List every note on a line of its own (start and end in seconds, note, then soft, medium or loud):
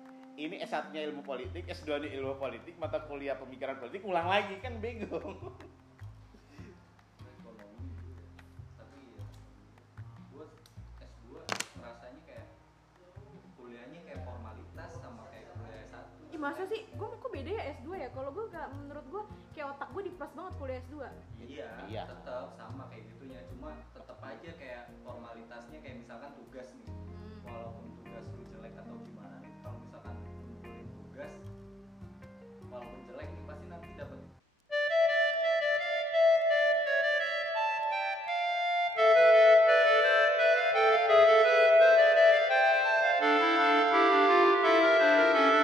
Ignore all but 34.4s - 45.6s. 34.71 34.87 D5 medium
34.90 35.06 E5 medium
35.08 35.30 D5 medium
35.43 35.59 E5 medium
35.60 35.76 D5 medium
35.79 36.01 F5 medium
36.13 36.36 E5 medium
36.49 36.71 D5 medium
36.85 37.00 C#5 medium
37.02 37.18 D5 medium
37.20 37.42 E5 medium
37.55 37.77 A5 medium
37.91 38.13 G5 medium
38.27 38.87 F5 medium
38.97 39.12 A4 medium
38.97 39.57 E5 medium
39.15 39.30 B4 medium
39.32 39.53 A4 medium
39.67 39.82 B4 medium
39.67 40.27 D5 medium
39.85 40.00 A4 medium
40.03 40.24 C5 medium
40.38 40.60 B4 medium
40.38 40.53 E5 medium
40.56 40.71 F5 medium
40.74 40.95 A4 medium
40.74 40.88 G5 medium
40.91 41.06 F5 medium
41.08 41.23 G#4 medium
41.08 41.69 E5 medium
41.27 41.42 A4 medium
41.44 41.66 B4 medium
41.79 41.94 C5 medium
41.79 42.01 E5 medium
41.97 42.12 D5 medium
42.15 42.37 D5 medium
42.15 42.30 E5 medium
42.32 42.47 F5 medium
42.49 43.11 C5 medium
42.49 42.72 G5 medium
42.85 43.00 A5 medium
43.02 43.18 F5 medium
43.21 43.36 D4 medium
43.21 43.82 A4 medium
43.21 44.43 F5 medium
43.40 43.55 E4 medium
43.57 43.79 D4 medium
43.92 44.07 E4 medium
43.92 44.53 G4 medium
44.10 44.26 D4 medium
44.28 44.50 F4 medium
44.63 44.85 E4 medium
44.63 44.79 A4 medium
44.63 45.64 E5 medium
44.82 44.97 A#4 medium
44.99 45.21 D4 medium
44.99 45.14 C5 medium
45.16 45.31 A#4 medium
45.33 45.49 C#4 medium
45.33 45.64 A4 medium
45.52 45.64 D4 medium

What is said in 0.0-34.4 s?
Ini S1-nya ilmu politik, S2-nya ilmu politik, mata kuliah pemikiran politik ulang lagi kan bego. ekonomi gitu ya. tapi ya gue S2 merasanya kayak kuliahnya kayak formalitas sama kayak kuliah S1 Ih masa sih? Gue kok beda ya S2 ya? Kalau gue gak menurut gue kayak otak gue dipres banget kuliah S2. iya, Iya. tetap sama kayak gitunya cuma tetap aja kayak formalitasnya kayak misalkan tugas nih Hmm. walaupun tugas lu jelek atau gimana nih kalau misalkan ngumpulin tugas walaupun jelek nih pasti nanti dapat